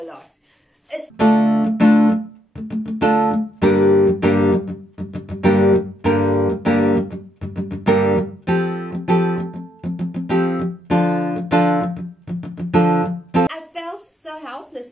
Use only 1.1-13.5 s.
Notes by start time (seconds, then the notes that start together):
1.19 D3 A3 D4 F4 A4
1.64 D3 A3
1.80 D3 A3 D4 F4 A4
2.10 D3 A3
2.55 D3 A3
2.70 D3 A3
2.86 D3 A3
3.01 D3 A3 D4 F4 A4
3.31 D3 A3
3.62 G2 D3 G3 A#3 G4 A#4
4.07 G2 D3 G3
4.22 G2 D3 G3 A#3 G4 A#4
4.52 G2 D3 G3
4.67 G2 D3 G3
4.98 G2 D3 G3
5.13 G2 D3 G3
5.29 G2 D3 G3
5.43 G2 D3 G3 A#3 G4 A#4
5.73 G2 D3
6.04 G2 D3 G3 A#3 G4 A#4
6.50 G2 G3
6.65 G2 D3 G3 A#3 G4 A#4
6.95 G2 D3 G3
7.10 G2 D3 G3
7.41 G2 D3 G3
7.56 G2 D3 G3
7.71 G2 D3 G3
7.86 G2 D3 G3 A#3 G4 A#4
8.16 G2 D3 G3
8.47 F3 C4 G4 A4
8.92 F3 C4
9.08 F3 C4 G4 A4
9.38 F3 C4
9.54 F3 C4
9.84 F3 C4
9.99 F3 C4
10.14 F3 C4
10.29 F3 C4 G4 A4
10.59 D3 F3
10.90 D3 F3 D4 F4 A4
11.36 D3 F3
11.51 D3 F3 D4 F4 A4
11.81 D3 F3
11.96 D3 F3
12.27 D3 F3
12.43 D3 F3
12.57 D3 F3
12.73 D3 F3 D4 F4 A4
13.04 D3 F3
13.34 F3 C4 F4 A4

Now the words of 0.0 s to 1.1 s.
lot. It,